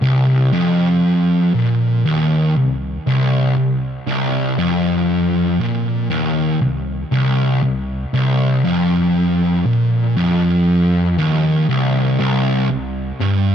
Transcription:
distorted electric guitar
0.02 C2
0.53 F2
1.54 A#2
2.06 D#2
2.56 C2
3.07 C2
3.57 C2
4.07 C2
4.58 F2
5.60 A#2
6.10 D#2
6.61 C2
7.12 C2
7.63 C2
8.14 C2
8.65 F2
9.66 A#2
10.17 F2
11.18 D#2
11.69 C2
12.20 C2
12.70 C2
13.20 G2

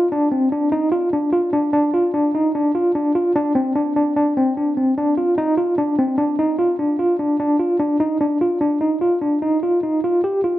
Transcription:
tine electric piano
0.12 D4
0.32 C4
0.52 D4
0.72 D#4
0.92 F4
1.13 D4
1.33 F4
1.53 D4
1.73 D4
1.94 F4
2.14 D4
2.35 D#4
2.55 D4
2.75 F4
2.95 D4
3.15 F4
3.36 D4
3.55 C4
3.76 D4
3.96 D4
4.16 D4
4.37 C4
4.57 D4
4.77 C4
4.98 D4
5.17 F4
5.38 D#4
5.57 F4
5.78 D4
5.99 C4
6.18 D4
6.39 D#4
6.59 F4
6.79 D4
6.99 F4
7.19 D4
7.40 D4
7.60 F4
7.80 D4
8.00 D#4
8.21 D4
8.41 F4
8.61 D4
8.81 D#4
9.01 F4
9.21 D4
9.42 D#4
9.63 F4
9.83 D#4
10.04 F4
10.24 G4
10.44 F4

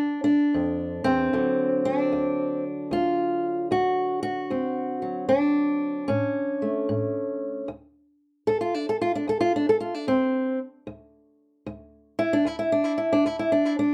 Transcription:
steel-string acoustic guitar
Already playing: G2 D4
0.24 D4
0.54 F2
1.04 E2 C4
1.33 D2 D3 F#3
1.85 D4
2.12 D2
2.91 D2 F4
3.71 D2 F#4
4.23 F#4
4.50 D2 C4
5.02 F#3
5.29 D2 D4
6.08 A2 C#4
6.62 A3
6.89 A2
7.68 D2
8.47 D2 A4
8.61 F4
8.74 D4
8.89 A4
9.02 F4
9.15 D4
9.28 D2 A4
9.41 F4
9.56 D4
9.69 A4
9.80 F4
9.94 D4
10.07 D2 C4
10.87 D2
11.66 D2
12.19 E4
12.33 D4
12.45 D2 E4
12.59 E4
12.72 D4
12.84 E4
12.98 E4
13.13 D4
13.25 D2 E4
13.39 E4
13.52 D4
13.65 E4
13.79 D4

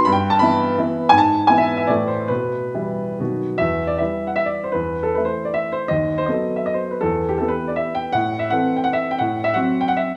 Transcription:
grand piano
0.05 G2 B5
0.12 G5
0.30 A5
0.39 E3 B3 E4 B5
0.78 E3 B3 E4
1.09 G#2 G#5
1.18 A5
1.47 E3 B3 E4 G#5
1.58 E5
1.77 E5
1.87 A2 E3 A3 E4 D5
2.08 C5
2.28 B2 B4
2.74 E3 G3 E4
3.19 B2 D#3 F#3 F#4
3.58 E2 E5
3.87 D5
3.98 E3 G3 E4 E5
4.27 F#5
4.36 E5
4.46 D5
4.64 C5
4.72 E2 B4
5.03 A4
5.15 E3 A3 E4 B4
5.25 C5
5.45 D5
5.54 E5
5.72 C5
5.88 D#2 D#5
6.18 C5
6.26 F#3 B3 A4 D#5
6.56 E5
6.66 D#5
6.74 C5
6.91 B4
7.01 E2 A4
7.29 G4
7.38 E3 B3 G4 A4
7.48 B4
7.68 D5
7.76 E5
7.95 G5
8.12 A2 F#5
8.39 E5
8.50 E3 C4 A4 F#5
8.76 G5
8.84 F#5
8.93 E5
9.11 G5
9.18 A2 F#5
9.44 E5
9.54 F#3 C4 F#4 F#5
9.81 G5
9.88 F#5
9.97 E5

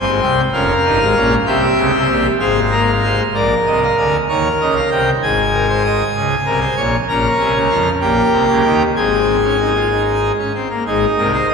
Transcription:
pipe organ
Already playing: C4 C5 G#5
0.06 G#1 G#2
0.21 C2 C3 G5
0.53 F1 F2 C#4 A#4 F5
0.84 G1 G2 D#4
1.00 G#1 G#2
1.16 A#1 A#2 C#4
1.46 C2 C3 C4 G4 E5
1.77 C#2 C#3
1.93 C2 C3
2.08 A#1 A#2
2.39 G#1 G#2 C4 G#4 F5
2.71 A#3 A#4
3.03 G#3 C5
3.34 A#1 A#2 A#4 D5
3.66 C2 C3 D#5
3.83 F5
3.97 D2 D3 G#5
4.29 D#2 D#3 A#4 C#5
4.61 C#2 C#3 D#5
4.76 F5
4.91 C2 C3 G5
5.22 G#1 G#2 G#4 G#5
5.54 A#4
5.69 C5
5.85 D#5
6.16 C#2 C#3 G#4
6.45 C2 C3 A#4
6.61 C5
6.77 A#1 A#2 C#5
7.08 A#1 A#2 C#4 A#4 A#5
7.39 C2 C3 G#5
7.54 C#2 C#3
7.70 F2 F3 F5
8.01 A#1 A#2 A#3 G4 G5
8.32 C2 C3
8.48 C#2 C#3
8.64 D#2 D#3
8.96 G#1 G#2 C4 G#4 G#5
9.44 C#4
9.60 D#4
9.76 F4
9.91 D#4
10.38 C#4
10.55 C4
10.70 A#3
10.86 G#1 G#2 D#4 G#4
11.18 C2 C3 A#4
11.33 C5
11.49 A#1 A#2 D#5

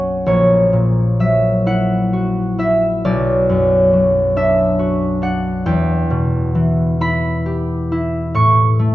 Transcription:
harp
Already playing: B1 F#2 A#3 C#4 F#4 C#5 F#5
0.26 A#1 C#5
0.73 A#2
1.20 F#3 E5
1.66 E4 F#5
2.13 F#4
2.58 E4 E5
3.05 B1 D5
3.49 F#2
3.93 F#3
4.36 D4 E5
4.79 F#4
5.22 D4 F#5
5.66 E2 G5
6.10 B2
6.55 E3
7.01 E4 B5
7.46 G4
7.92 E4
8.34 A2 C#6
8.79 A3

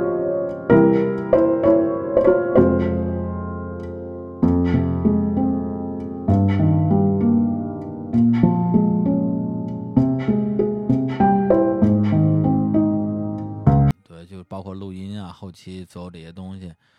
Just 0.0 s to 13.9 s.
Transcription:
felt piano
Already playing: C#3 F3 C4 F4 G4 C5 C#5 D#5
0.70 C3 E3 G3 E4 A#4
1.33 E4 C5
1.63 E4 C#5
2.17 C5
2.24 F4 C#5
2.55 F2 C3 G#3 F4 C5
4.42 F2
4.74 C3
5.05 G#3
5.37 C4
6.28 G2
6.59 D#3
6.91 G3
7.21 A#3
8.13 A#2
8.43 F3
8.74 G#3
9.06 C#4
9.97 C3
10.28 G#3
10.59 G#4
10.89 C3
11.20 G3 G5
11.50 E4 C5
11.82 G#2
12.12 D#3
12.44 C4
12.74 D#4
13.67 C#2

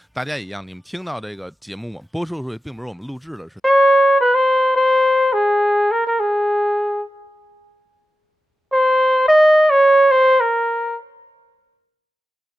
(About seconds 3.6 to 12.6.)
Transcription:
flugelhorn
3.65 C#5
4.21 B4
4.35 C5
4.76 C5
5.33 G#4
5.92 A#4
6.07 A#4
6.20 G#4
8.73 C5
9.28 D#5
9.70 C#5
10.11 C5
10.40 A#4

